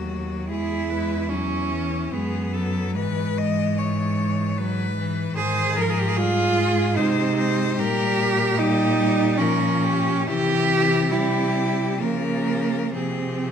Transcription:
0.00 0.52 D#2 soft
0.00 0.52 F#3 soft
0.00 0.47 F#4 medium
0.49 2.13 E2 soft
0.49 0.90 G#3 soft
0.49 1.31 E4 medium
0.49 0.92 G#4 medium
0.90 1.33 G#3 medium
0.90 1.30 B4 medium
1.30 1.74 F#3 medium
1.30 2.14 C#4 medium
1.30 2.15 E4 soft
1.72 2.13 E3 medium
2.13 2.97 F#2 medium
2.13 2.54 G#3 medium
2.13 2.94 B3 medium
2.13 2.56 G#4 medium
2.54 2.97 F#3 medium
2.54 2.95 A4 medium
2.94 5.36 G#2 medium
2.94 3.37 E3 medium
2.94 4.92 G#3 medium
2.94 3.40 B4 medium
3.38 4.56 E3 medium
3.38 3.80 D#5 medium
3.78 4.60 C#5 medium
4.58 4.96 F#3 medium
4.58 5.36 B4 medium
4.98 5.37 E3 medium
5.36 6.98 G#2 medium
5.36 5.79 D#3 medium
5.36 5.82 G#4 loud
5.36 5.77 C5 medium
5.76 6.19 F3 medium
5.76 6.19 A#4 medium
5.81 5.91 A#4 medium
5.90 6.01 G#4 medium
5.99 6.10 G4 medium
6.08 6.18 G#4 medium
6.17 6.58 G3 medium
6.17 6.97 F4 loud
6.17 6.98 G#4 medium
6.57 6.96 G#3 medium
6.96 7.80 C3 medium
6.96 7.81 G#3 medium
6.96 7.76 D#4 medium
6.96 7.37 C5 medium
7.38 7.81 C5 medium
7.77 10.28 A#2 medium
7.77 8.59 G3 medium
7.77 8.60 G4 loud
7.77 8.61 A#4 medium
8.58 8.98 G3 medium
8.58 9.39 D#4 loud
8.58 9.42 G4 medium
8.99 9.41 G3 medium
9.38 10.27 F3 medium
9.38 10.29 C#4 loud
9.38 9.85 A#4 medium
9.84 10.27 G4 medium
10.27 12.02 C3 medium
10.27 11.10 E3 medium
10.27 11.13 E4 medium
10.27 11.13 G4 loud
11.11 12.02 G3 medium
11.11 11.99 E4 medium
11.11 12.03 G4 medium
12.00 12.97 C#3 medium
12.00 12.95 F3 medium
12.00 12.93 A#3 medium
12.00 12.95 A#4 medium
12.95 13.52 C3 medium
12.95 13.52 F3 medium
12.95 13.52 C4 medium
12.95 13.52 G#4 medium

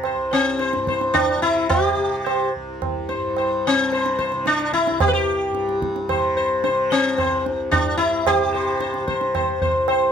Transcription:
0.00 0.14 C2 medium
0.00 0.75 G2 medium
0.00 1.37 C3 medium
0.00 tabla na medium
0.05 0.31 C5 soft
0.15 2.55 C2 medium
0.32 1.18 C4 medium
0.32 tabla na soft
0.59 0.86 C5 soft
0.59 tabla te medium
0.73 3.14 G2 medium
0.73 tabla te medium
0.87 1.14 C5 soft
0.87 tabla ke medium
1.01 tabla te medium
1.14 1.42 D4 medium
1.14 tabla na medium
1.14 tabla ge medium
1.37 1.96 C3 medium
1.42 1.69 E4 medium
1.42 tabla te medium
1.69 2.49 G4 medium
1.69 tabla na medium
1.69 tabla ge medium
1.96 3.74 C3 medium
2.26 2.52 C5 soft
2.26 tabla na medium
2.55 4.90 C2 medium
2.82 tabla na medium
2.82 tabla ge medium
3.09 3.35 C5 soft
3.09 tabla te medium
3.15 5.49 G2 medium
3.37 3.63 C5 soft
3.37 tabla na medium
3.67 4.50 C4 medium
3.74 4.33 C3 medium
3.92 4.17 C5 soft
3.92 tabla te medium
4.06 tabla te medium
4.19 4.44 C5 soft
4.19 tabla ke medium
4.32 6.07 C3 medium
4.32 tabla te medium
4.46 4.73 D4 medium
4.46 tabla te medium
4.60 tabla te medium
4.73 5.01 E4 medium
4.73 tabla ke medium
4.87 7.23 C2 medium
4.87 tabla te medium
5.00 5.07 G4 medium
5.00 tabla na medium
5.00 tabla ge medium
5.08 5.13 B4 medium
5.13 5.78 G4 medium
5.50 7.81 G2 medium
5.55 tabla te medium
5.69 tabla te medium
5.82 tabla ke medium
5.96 tabla te medium
6.07 6.66 C3 medium
6.07 6.35 C5 soft
6.07 tabla na medium
6.07 tabla ge medium
6.37 6.62 C5 soft
6.64 8.40 C3 medium
6.64 6.89 C5 soft
6.64 tabla te medium
6.91 7.75 C4 medium
6.91 tabla te medium
7.18 7.43 C5 soft
7.18 tabla na medium
7.18 tabla ge medium
7.23 9.58 C2 medium
7.46 tabla te medium
7.71 7.97 D4 medium
7.71 tabla na medium
7.71 tabla ge medium
7.81 10.12 G2 medium
7.97 8.27 E4 medium
7.97 tabla te medium
8.27 9.04 G4 medium
8.27 tabla na medium
8.27 tabla ge medium
8.40 8.98 C3 medium
8.55 8.79 C5 soft
8.80 9.06 C5 soft
8.80 tabla te medium
8.94 10.12 C3 medium
8.94 tabla te medium
9.07 9.33 C5 soft
9.07 tabla ke medium
9.21 tabla te medium
9.35 9.60 C5 soft
9.35 tabla na medium
9.35 tabla ge medium
9.58 10.12 C2 medium
9.58 9.87 C5 soft
9.58 tabla ge medium
9.88 10.12 C5 soft
9.88 tabla na medium

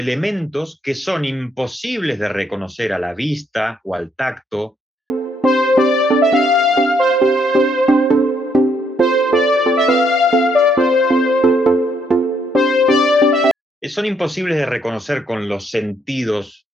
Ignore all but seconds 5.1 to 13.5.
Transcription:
5.10 5.24 C4 medium
5.10 5.24 F4 medium
5.10 5.24 A4 loud
5.44 5.62 C4 medium
5.44 5.62 D4 medium
5.44 5.62 G4 medium
5.44 5.78 C5 loud
5.77 5.96 C4 medium
5.77 5.96 D4 medium
5.77 5.95 G4 medium
5.77 6.19 D5 loud
6.10 6.23 C4 medium
6.10 6.23 D4 medium
6.10 6.23 A4 medium
6.22 6.33 E5 loud
6.32 6.57 C4 medium
6.32 6.57 D4 medium
6.32 6.57 G4 medium
6.32 7.01 F5 loud
6.77 7.01 C4 medium
6.77 7.02 D4 medium
6.77 7.02 G4 medium
6.99 7.20 C5 medium
7.21 7.40 C4 medium
7.21 7.40 D4 medium
7.21 7.40 G4 medium
7.21 8.51 C5 loud
7.55 7.73 C4 medium
7.55 7.73 D4 medium
7.55 7.73 G4 medium
7.88 8.00 C4 medium
7.88 8.00 D4 medium
7.88 8.00 G4 loud
8.10 8.35 C4 medium
8.10 8.35 D4 medium
8.10 8.35 A4 loud
8.55 8.79 C4 medium
8.55 8.79 D4 medium
8.55 8.79 G4 loud
8.99 9.18 C4 medium
8.99 9.18 F4 medium
8.99 9.18 A4 medium
8.99 9.30 C5 loud
9.33 9.51 C4 medium
9.33 9.51 F4 medium
9.33 9.51 A4 medium
9.33 9.79 D5 loud
9.66 9.78 C4 medium
9.66 9.78 F4 medium
9.66 9.78 A4 medium
9.77 9.89 E5 loud
9.88 10.13 C4 medium
9.88 10.13 F4 medium
9.88 10.13 B4 medium
9.88 10.57 F5 loud
10.33 10.57 C4 medium
10.33 10.57 F4 medium
10.33 10.57 A4 medium
10.55 10.78 D5 loud
10.77 10.95 C4 medium
10.77 10.96 F4 medium
10.77 10.95 A4 medium
10.77 12.06 C5 loud
11.10 11.29 C4 medium
11.10 11.29 F4 medium
11.10 11.29 A4 medium
11.44 11.56 C4 medium
11.44 11.56 F4 medium
11.44 11.56 A4 loud
11.66 11.90 C4 medium
11.66 11.90 F4 medium
11.66 11.90 A4 loud
12.10 12.35 C4 medium
12.10 12.35 F4 medium
12.10 12.35 A4 loud
12.55 12.73 C4 medium
12.55 12.73 D4 medium
12.55 12.73 G4 medium
12.55 12.89 C5 loud
12.88 13.07 C4 medium
12.88 13.07 D4 medium
12.88 13.07 G4 medium
12.88 13.29 D5 loud
13.22 13.34 C4 medium
13.22 13.34 D4 medium
13.22 13.34 G4 medium
13.32 13.51 E5 loud
13.44 13.51 C4 medium
13.44 13.51 D4 medium
13.44 13.51 G4 medium

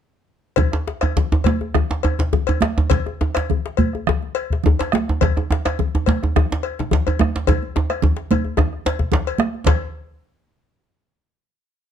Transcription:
0.56 bombo low medium
0.56 cowbell medium
0.56 djembe slap soft
0.56 djembe tone medium
0.56 djembe bass medium
0.56 low conga medium
0.72 bombo rim soft
0.72 djembe slap medium
0.72 djembe tone medium
0.87 djembe slap medium
1.01 bombo rim medium
1.01 cowbell medium
1.01 djembe tone medium
1.01 high conga soft
1.17 djembe slap soft
1.17 djembe slap medium
1.17 djembe bass medium
1.17 low conga medium
1.32 djembe slap medium
1.32 djembe tone medium
1.44 bombo low medium
1.44 cowbell soft
1.44 djembe slap medium
1.44 djembe slap soft
1.44 high conga medium
1.61 djembe tone medium
1.74 bombo rim medium
1.74 djembe slap medium
1.74 djembe tone medium
1.74 low conga medium
1.74 djembe bass medium
1.90 djembe slap medium
1.90 high conga soft
2.03 bombo rim soft
2.03 cowbell soft
2.03 djembe tone medium
2.19 bombo low medium
2.19 djembe slap medium
2.33 bombo rim soft
2.33 djembe slap soft
2.33 djembe tone medium
2.33 djembe bass medium
2.33 low conga medium
2.47 cowbell medium
2.47 djembe tone medium
2.47 high conga soft
2.61 bombo rim medium
2.61 djembe slap medium
2.61 high conga medium
2.77 bombo rim soft
2.77 djembe tone loud
2.90 bombo low medium
2.90 cowbell medium
2.90 djembe slap medium
2.90 djembe slap soft
2.90 low conga medium
2.90 djembe bass medium
3.06 bombo rim soft
3.06 djembe tone medium
3.21 djembe slap medium
3.21 djembe tone medium
3.35 bombo rim medium
3.35 cowbell medium
3.35 djembe slap medium
3.35 high conga soft
3.50 djembe slap soft
3.50 low conga medium
3.50 djembe bass medium
3.66 djembe slap medium
3.77 bombo low medium
3.77 cowbell soft
3.77 djembe slap soft
3.77 high conga medium
3.93 bombo rim soft
3.93 djembe tone medium
4.07 bombo rim medium
4.07 djembe slap medium
4.07 low conga medium
4.07 djembe bass medium
4.23 high conga soft
4.35 bombo rim soft
4.35 cowbell medium
4.50 bombo low medium
4.50 djembe slap medium
4.63 bombo rim soft
4.63 djembe slap soft
4.63 djembe tone loud
4.63 djembe tone medium
4.63 low conga medium
4.63 djembe bass medium
4.79 cowbell soft
4.79 djembe slap medium
4.79 high conga soft
4.92 bombo rim medium
4.92 djembe slap medium
4.92 high conga medium
5.08 bombo rim soft
5.08 djembe tone medium
5.21 bombo low medium
5.21 cowbell medium
5.21 djembe slap medium
5.21 djembe slap soft
5.21 low conga medium
5.21 djembe bass medium
5.37 bombo rim soft
5.37 djembe tone medium
5.51 djembe slap medium
5.51 djembe tone medium
5.65 bombo rim medium
5.65 cowbell soft
5.65 djembe slap medium
5.65 high conga soft
5.79 djembe slap soft
5.79 low conga medium
5.79 djembe bass medium
5.95 djembe slap medium
5.95 djembe tone medium
6.06 bombo low medium
6.06 cowbell soft
6.06 djembe slap soft
6.06 djembe slap medium
6.06 high conga medium
6.23 bombo rim soft
6.23 djembe tone medium
6.36 bombo rim medium
6.36 djembe slap medium
6.36 djembe tone medium
6.36 low conga medium
6.36 djembe bass medium
6.51 djembe slap medium
6.51 high conga soft
6.63 bombo rim soft
6.63 cowbell soft
6.79 bombo low medium
6.79 djembe slap medium
6.79 djembe tone medium
6.91 djembe slap soft
6.91 djembe tone medium
6.91 low conga medium
6.91 djembe bass medium
6.93 bombo rim soft
6.93 djembe slap medium
7.06 cowbell soft
7.06 high conga soft
7.06 djembe tone medium
7.19 bombo rim medium
7.19 djembe slap medium
7.19 high conga medium
7.19 djembe tone medium
7.35 bombo rim soft
7.35 djembe slap medium
7.47 bombo rim soft
7.47 bombo low medium
7.47 cowbell medium
7.47 djembe tone loud
7.47 djembe bass medium
7.47 low conga medium
7.62 high conga soft
7.76 djembe slap medium
7.76 djembe tone loud
7.90 bombo rim medium
7.90 cowbell soft
7.90 djembe slap soft
7.90 high conga soft
8.02 djembe slap soft
8.02 djembe tone loud
8.02 low conga medium
8.02 djembe bass medium
8.16 djembe slap medium
8.31 bombo low medium
8.31 cowbell soft
8.31 high conga medium
8.31 djembe tone medium
8.45 djembe tone medium
8.57 bombo rim medium
8.57 djembe slap medium
8.57 djembe tone medium
8.57 djembe bass medium
8.57 low conga medium
8.73 bombo rim soft
8.85 bombo rim soft
8.85 cowbell soft
8.85 djembe slap medium
8.85 high conga soft
8.99 bombo low medium
8.99 djembe slap soft
9.12 bombo rim soft
9.12 djembe slap soft
9.12 djembe slap loud
9.12 high conga soft
9.12 djembe tone medium
9.12 low conga medium
9.12 djembe bass medium
9.27 cowbell soft
9.38 bombo rim medium
9.38 djembe slap medium
9.38 high conga medium
9.55 djembe slap soft
9.66 bombo low medium
9.66 cowbell medium
9.66 djembe slap loud
9.66 low conga medium
9.66 djembe bass medium

